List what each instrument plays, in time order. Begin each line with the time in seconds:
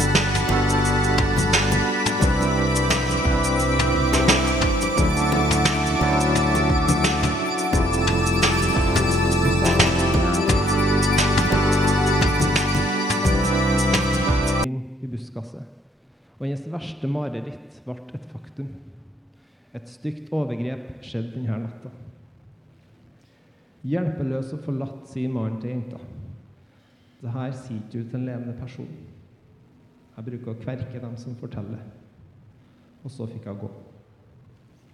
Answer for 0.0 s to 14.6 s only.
Already playing: fretless electric bass G1, tine electric piano G3 B3 D4 F#4 A4, analog synth pad G3 F#5 A5 B5, synth texture D6
0.00 muted conga, shaker
0.15 snare, shaker
0.35 mid tom, high conga, shaker
0.47 fretless electric bass G1, tine electric piano G3 B3 D4 F#4, muted conga
0.52 tine electric piano A4
0.69 shaker
0.85 shaker
1.03 shaker
1.18 kick, mid tom, muted conga
1.37 high conga, low conga, shaker
1.53 snare, shaker
1.71 muted conga, low conga, shaker
2.06 mid tom, shaker
2.19 fretless electric bass C2, tine electric piano G3 C4 D4 E4, analog synth pad C4 E5 D6, kick, high conga, shaker
2.24 tine electric piano B4
2.41 muted conga, shaker
2.76 shaker
2.90 snare, mid tom, muted conga, shaker
3.09 high conga, shaker
3.23 fretless electric bass C2, tine electric piano G3 C4 D4 E4, kick
3.27 tine electric piano B4
3.44 shaker
3.59 muted conga, shaker
3.79 mid tom, shaker
3.94 low conga
4.12 tine electric piano G3 C4 D4 E4 C5, snare, muted conga, high conga, shaker
4.28 snare, shaker
4.47 shaker
4.61 fretless electric bass G1, kick, mid tom
4.81 muted conga, shaker
4.96 fretless electric bass D2, tine electric piano F#3 C#4 D4 E4, analog synth pad F#4 E5 A5, kick, high conga, shaker
5.00 tine electric piano A4
5.17 shaker
5.32 muted conga
5.51 mid tom, shaker
5.65 snare, shaker
5.86 high conga, shaker
5.99 fretless electric bass D2, tine electric piano F#3 C#4 D4 E4, muted conga
6.04 tine electric piano F#4
6.20 shaker
6.35 mid tom, shaker
6.55 muted conga, shaker
6.70 kick
6.88 high conga, low conga, shaker
7.04 snare, shaker
7.23 mid tom, muted conga, low conga, shaker
7.58 shaker
7.71 fretless electric bass F1, tine electric piano G3 C4 E4 F4, analog synth pad G3 A5 E6, kick, muted conga, high conga, shaker
7.75 tine electric piano A4
7.93 shaker
8.07 mid tom
8.26 shaker
8.42 snare, muted conga, shaker
8.62 high conga, shaker
8.74 fretless electric bass F1, tine electric piano G3 C4 E4 F4, kick
8.79 tine electric piano A4
8.96 mid tom, muted conga, shaker
9.11 shaker
9.31 shaker
9.45 low conga
9.62 tine electric piano G3 C4 E4 F4, snare, muted conga, high conga, shaker
9.67 tine electric piano G4
9.79 snare, mid tom, shaker
9.99 shaker
10.14 fretless electric bass F2, kick, muted conga
10.34 shaker
10.47 fretless electric bass G1, tine electric piano G3 B3 D4 F#4, analog synth pad F#5 A5 B5, kick, mid tom, high conga, shaker
10.51 tine electric piano A4
10.68 shaker
11.03 muted conga, shaker
11.18 snare, shaker
11.37 mid tom, high conga, shaker
11.50 fretless electric bass G1, tine electric piano G3 B3 D4 F#4, muted conga
11.55 tine electric piano A4
11.72 shaker
11.87 shaker
12.06 shaker
12.21 kick, mid tom, muted conga
12.40 high conga, low conga, shaker
12.55 snare, shaker
12.74 muted conga, low conga, shaker
13.10 mid tom, shaker
13.23 fretless electric bass C2, tine electric piano G3 C4 D4 E4, analog synth pad C4 E5 D6, kick, high conga, shaker
13.28 tine electric piano B4
13.44 muted conga, shaker
13.78 shaker
13.93 snare, mid tom, muted conga, shaker
14.13 high conga, shaker
14.26 fretless electric bass C2, tine electric piano G3 C4 D4 E4, kick
14.30 tine electric piano B4
14.47 shaker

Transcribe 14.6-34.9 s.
inn i buskaset. Og hennes verste mareritt ble et faktum. Et stygt overgrep skjedde denne natta. Hjelpeløs og forlatt, sier mannen til jenta. Det her sier ikke du til en levende person. Jeg bruker å kverke dem som forteller. Og så fikk hun gå.